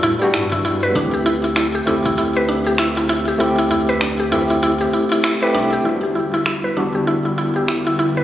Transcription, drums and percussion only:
0.03 darbuka ka soft
0.21 open hi-hat soft
0.21 shaker medium
0.34 finger snap medium
0.34 open hi-hat medium
0.34 shaker medium
0.52 kick medium
0.52 open hi-hat soft
0.52 darbuka ka medium
0.52 darbuka tek medium
0.52 shaker soft
0.83 open hi-hat soft
0.83 darbuka ka soft
0.83 darbuka tek soft
0.83 shaker medium
0.95 kick loud
0.95 open hi-hat medium
0.95 shaker medium
1.14 shaker soft
1.44 open hi-hat soft
1.44 shaker medium
1.56 finger snap medium
1.56 open hi-hat medium
1.56 darbuka tek medium
1.56 shaker soft
1.75 shaker soft
1.87 darbuka dum medium
2.05 kick medium
2.05 open hi-hat soft
2.05 darbuka ka medium
2.05 shaker medium
2.17 open hi-hat medium
2.17 shaker medium
2.35 open hi-hat soft
2.35 shaker soft
2.66 open hi-hat soft
2.66 shaker medium
2.78 finger snap loud
2.78 open hi-hat medium
2.78 shaker medium
2.97 open hi-hat soft
2.97 darbuka ka medium
2.97 darbuka tek medium
2.97 shaker soft
3.09 darbuka ka medium
3.28 shaker medium
3.40 open hi-hat medium
3.40 shaker medium
3.58 open hi-hat soft
3.58 shaker soft
3.70 darbuka dum medium
3.89 open hi-hat soft
3.89 shaker medium
4.01 finger snap loud
4.01 open hi-hat medium
4.01 darbuka tek medium
4.01 shaker soft
4.19 open hi-hat soft
4.19 shaker soft
4.32 darbuka dum medium
4.50 open hi-hat soft
4.50 darbuka ka medium
4.50 shaker medium
4.62 open hi-hat medium
4.62 shaker medium
4.81 open hi-hat soft
4.81 darbuka ka medium
4.81 shaker soft
4.93 darbuka ka soft
5.12 open hi-hat soft
5.12 shaker medium
5.24 finger snap loud
5.24 open hi-hat medium
5.24 shaker medium
5.42 open hi-hat soft
5.42 darbuka ka medium
5.42 darbuka tek medium
5.42 shaker soft
5.73 open hi-hat soft
5.73 darbuka ka soft
5.73 darbuka tek soft
5.73 shaker medium
6.46 finger snap medium
7.68 finger snap medium

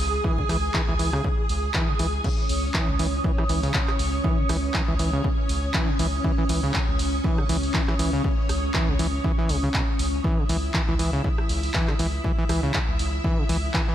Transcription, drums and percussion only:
0.24 kick loud
0.38 kick medium
0.49 cross-stick medium
0.49 open hi-hat loud
0.74 kick loud
0.74 clap loud
0.99 open hi-hat loud
1.13 cross-stick medium
1.24 kick loud
1.49 open hi-hat loud
1.74 kick loud
1.74 clap loud
1.99 open hi-hat loud
2.24 kick loud
2.24 crash medium
2.49 open hi-hat loud
2.74 kick loud
2.74 clap loud
2.99 open hi-hat loud
3.24 kick loud
3.38 cross-stick medium
3.49 open hi-hat loud
3.63 open hi-hat medium
3.74 kick loud
3.74 clap loud
3.88 cross-stick medium
3.88 clap soft
3.99 open hi-hat loud
4.24 kick loud
4.49 cross-stick medium
4.49 open hi-hat loud
4.74 kick loud
4.74 clap loud
4.99 open hi-hat loud
5.24 kick loud
5.49 open hi-hat loud
5.74 kick loud
5.74 clap loud
5.99 open hi-hat loud
6.24 kick loud
6.49 open hi-hat loud
6.74 kick loud
6.74 clap loud
6.99 open hi-hat loud
7.24 kick loud
7.38 cross-stick medium
7.49 open hi-hat loud
7.63 open hi-hat medium
7.74 kick loud
7.74 clap loud
7.88 cross-stick medium
7.88 clap soft
7.99 open hi-hat loud
8.24 kick loud
8.49 cross-stick medium
8.49 open hi-hat loud
8.74 kick loud
8.74 clap loud
8.99 open hi-hat loud
9.24 kick loud
9.49 open hi-hat loud
9.74 kick loud
9.74 clap loud
9.99 open hi-hat loud
10.24 kick loud
10.49 open hi-hat loud
10.74 kick loud
10.74 clap loud
10.99 open hi-hat loud
11.24 kick loud
11.38 cross-stick medium
11.49 open hi-hat loud
11.63 open hi-hat medium
11.74 kick loud
11.74 clap loud
11.88 cross-stick medium
11.88 clap soft
11.99 open hi-hat loud
12.24 kick loud
12.49 cross-stick medium
12.49 open hi-hat loud
12.74 kick loud
12.74 clap loud
12.99 open hi-hat loud
13.24 kick loud
13.49 open hi-hat loud
13.74 kick loud
13.74 clap loud

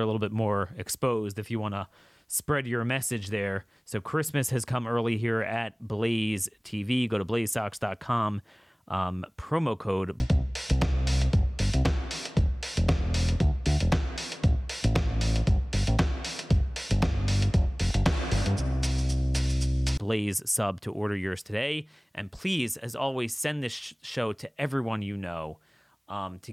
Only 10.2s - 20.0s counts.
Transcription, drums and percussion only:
10.30 kick loud
10.30 closed hi-hat soft
10.55 open hi-hat loud
10.70 closed hi-hat medium
10.81 kick loud
10.81 snare loud
10.81 closed hi-hat soft
11.07 open hi-hat loud
11.21 closed hi-hat medium
11.33 kick loud
11.33 closed hi-hat soft
11.59 open hi-hat loud
11.74 closed hi-hat medium
11.85 kick loud
11.85 snare loud
11.85 closed hi-hat soft
12.11 open hi-hat loud
12.25 closed hi-hat medium
12.37 kick loud
12.37 closed hi-hat soft
12.63 open hi-hat medium
12.77 closed hi-hat medium
12.88 kick loud
12.88 snare loud
12.88 closed hi-hat medium
13.14 open hi-hat loud
13.29 closed hi-hat medium
13.40 kick loud
13.40 closed hi-hat soft
13.66 open hi-hat medium
13.80 closed hi-hat medium
13.92 kick loud
13.92 snare loud
13.92 closed hi-hat soft
14.18 open hi-hat loud
14.32 closed hi-hat medium
14.44 kick loud
14.44 closed hi-hat medium
14.69 open hi-hat loud
14.84 closed hi-hat medium
14.95 kick loud
14.95 snare loud
14.95 closed hi-hat medium
15.21 open hi-hat loud
15.36 closed hi-hat medium
15.47 kick loud
15.47 closed hi-hat medium
15.73 open hi-hat loud
15.87 closed hi-hat medium
15.99 kick loud
15.99 snare loud
15.99 closed hi-hat medium
16.25 open hi-hat loud
16.39 closed hi-hat medium
16.50 kick loud
16.50 closed hi-hat medium
16.76 open hi-hat loud
16.91 closed hi-hat medium
17.02 kick loud
17.02 snare loud
17.02 closed hi-hat medium
17.28 open hi-hat loud
17.42 closed hi-hat medium
17.54 kick loud
17.54 closed hi-hat medium
17.80 open hi-hat medium
17.94 closed hi-hat medium
18.06 kick loud
18.06 snare loud
18.06 open hi-hat medium
18.31 open hi-hat loud
18.46 closed hi-hat medium
18.58 cabasa soft
18.83 open hi-hat medium
18.83 cabasa medium
18.98 cabasa soft
19.09 cabasa soft
19.35 open hi-hat medium
19.35 cabasa medium
19.50 cabasa soft
19.61 cabasa soft
19.87 open hi-hat medium
19.87 cabasa medium

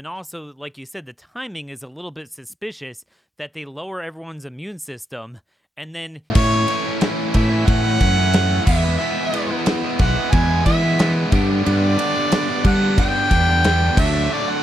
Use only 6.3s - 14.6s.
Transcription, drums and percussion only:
6.35 kick loud
6.35 crash loud
6.68 ride medium
7.01 snare loud
7.01 ride loud
7.34 kick medium
7.34 ride medium
7.68 kick loud
7.68 ride loud
8.01 kick medium
8.01 ride medium
8.33 snare loud
8.33 ride loud
8.67 kick loud
8.67 crash loud
9.33 ride medium
9.66 snare loud
9.66 ride loud
9.99 kick medium
9.99 ride medium
10.32 kick loud
10.32 ride loud
10.66 kick medium
10.66 ride medium
10.99 snare loud
10.99 ride loud
11.32 kick loud
11.32 ride medium
11.66 ride loud
11.99 ride medium
12.32 snare loud
12.32 ride loud
12.65 kick medium
12.65 ride medium
12.98 kick loud
12.98 ride loud
13.31 kick medium
13.31 ride medium
13.64 snare loud
13.64 ride loud
13.97 kick loud
13.97 crash loud

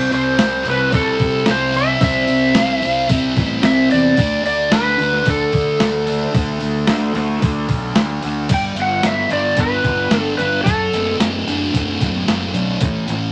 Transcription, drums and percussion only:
0.12 open hi-hat medium
0.39 snare loud
0.39 open hi-hat medium
0.65 open hi-hat medium
0.92 kick loud
0.92 open hi-hat medium
1.19 kick medium
1.19 open hi-hat medium
1.46 snare loud
1.46 open hi-hat medium
1.74 open hi-hat medium
2.01 kick loud
2.01 open hi-hat medium
2.28 open hi-hat medium
2.55 snare loud
2.55 open hi-hat medium
2.82 open hi-hat medium
3.09 kick medium
3.09 open hi-hat loud
3.37 kick medium
3.37 open hi-hat medium
3.63 snare loud
3.63 open hi-hat medium
3.91 open hi-hat medium
4.17 kick loud
4.17 open hi-hat loud
4.46 open hi-hat medium
4.72 snare loud
4.72 open hi-hat medium
4.99 open hi-hat medium
5.13 snare soft
5.26 kick loud
5.26 open hi-hat medium
5.53 kick medium
5.53 open hi-hat medium
5.80 snare loud
5.80 open hi-hat medium
6.07 open hi-hat medium
6.34 kick loud
6.34 open hi-hat medium
6.60 open hi-hat medium
6.87 snare loud
6.87 open hi-hat medium
7.15 open hi-hat medium
7.42 kick medium
7.42 open hi-hat loud
7.69 kick medium
7.69 open hi-hat medium
7.95 snare loud
7.95 open hi-hat medium
8.23 open hi-hat medium
8.49 kick loud
8.49 closed hi-hat loud
8.49 crash loud
8.76 closed hi-hat medium
9.03 snare loud
9.03 closed hi-hat medium
9.30 closed hi-hat medium
9.57 kick medium
9.57 closed hi-hat loud
9.84 kick medium
9.84 closed hi-hat medium
10.11 snare loud
10.11 closed hi-hat medium
10.39 closed hi-hat medium
10.66 kick loud
10.66 closed hi-hat loud
10.93 closed hi-hat medium
11.20 snare loud
11.20 closed hi-hat loud
11.48 closed hi-hat medium
11.74 kick medium
11.74 closed hi-hat loud
12.01 kick medium
12.01 closed hi-hat medium
12.28 snare loud
12.28 closed hi-hat medium
12.55 closed hi-hat medium
12.81 kick loud
12.81 closed hi-hat loud
13.08 closed hi-hat medium

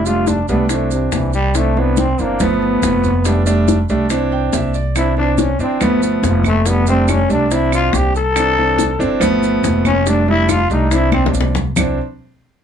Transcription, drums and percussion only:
0.06 high bongo soft
0.06 high conga soft
0.06 maracas medium
0.27 high bongo medium
0.27 high conga medium
0.27 maracas medium
0.48 maracas soft
0.69 high bongo medium
0.69 high conga soft
0.69 maracas medium
0.91 high bongo soft
0.91 high conga soft
0.91 maracas medium
1.12 high bongo medium
1.12 low bongo medium
1.12 high conga medium
1.12 maracas medium
1.33 high bongo soft
1.33 maracas soft
1.55 high bongo medium
1.55 high conga soft
1.55 maracas medium
1.76 high bongo soft
1.76 high conga soft
1.97 high bongo medium
1.97 high conga medium
1.97 maracas medium
2.18 high conga soft
2.18 maracas soft
2.40 high bongo medium
2.40 high conga soft
2.40 low conga medium
2.40 maracas medium
2.61 high bongo soft
2.61 high conga soft
2.83 high bongo medium
2.83 low bongo medium
2.83 high conga medium
2.83 maracas medium
3.04 high bongo soft
3.04 high conga medium
3.04 maracas soft
3.24 high bongo medium
3.24 high conga soft
3.24 maracas medium
3.46 high bongo soft
3.46 high conga soft
3.46 maracas medium
3.68 high bongo medium
3.68 high conga soft
3.68 maracas medium
3.89 maracas soft
4.10 high bongo medium
4.10 high conga soft
4.10 maracas medium
4.31 high bongo soft
4.31 high conga soft
4.53 high bongo medium
4.53 low bongo medium
4.53 high conga medium
4.53 maracas medium
4.74 high bongo soft
4.74 maracas soft
4.96 high bongo medium
4.96 high conga soft
4.96 claves medium
4.96 maracas medium
5.17 high bongo soft
5.17 high conga soft
5.38 high bongo medium
5.38 high conga medium
5.38 maracas medium
5.60 high conga soft
5.60 maracas soft
5.81 high bongo medium
5.81 high conga soft
5.81 low conga medium
5.81 claves medium
5.81 maracas medium
6.02 high bongo soft
6.02 high conga soft
6.02 maracas medium
6.23 high bongo medium
6.23 low bongo medium
6.23 high conga medium
6.23 maracas medium
6.44 high bongo soft
6.44 high conga medium
6.44 claves medium
6.44 maracas soft
6.66 high bongo medium
6.66 maracas medium
6.87 high bongo soft
6.87 high conga soft
6.87 maracas medium
7.08 high bongo medium
7.08 high conga medium
7.08 claves medium
7.08 maracas medium
7.30 maracas soft
7.51 high bongo medium
7.51 high conga soft
7.51 maracas medium
7.72 high bongo soft
7.72 high conga soft
7.72 claves medium
7.72 maracas medium
7.93 high bongo medium
7.93 low bongo medium
7.93 high conga medium
7.93 maracas medium
8.14 high bongo soft
8.14 maracas soft
8.36 high bongo medium
8.36 high conga soft
8.36 claves medium
8.36 maracas medium
8.57 high bongo soft
8.57 high conga soft
8.78 high bongo medium
8.78 high conga medium
8.78 maracas medium
9.00 high conga soft
9.00 maracas soft
9.21 high bongo medium
9.21 high conga soft
9.21 low conga medium
9.21 claves medium
9.21 maracas medium
9.43 high bongo soft
9.43 high conga soft
9.43 maracas medium
9.64 high bongo medium
9.64 low bongo medium
9.64 high conga medium
9.64 maracas medium
9.85 high bongo soft
9.85 high conga medium
9.85 claves medium
9.85 maracas soft
10.06 high bongo medium
10.06 high conga soft
10.06 maracas medium
10.27 high bongo soft
10.27 high conga soft
10.49 high bongo medium
10.49 high conga medium
10.49 claves medium
10.49 maracas medium
10.71 maracas soft
10.91 high bongo medium
10.91 high conga soft
10.91 maracas medium
11.12 high bongo medium
11.12 high conga loud
11.12 claves medium
11.26 low bongo loud
11.33 high conga medium
11.33 maracas medium
11.41 low bongo medium
11.55 low bongo medium
11.55 low conga medium
11.55 maracas soft
11.76 low bongo medium
11.76 low conga loud
11.76 claves loud
11.76 maracas loud

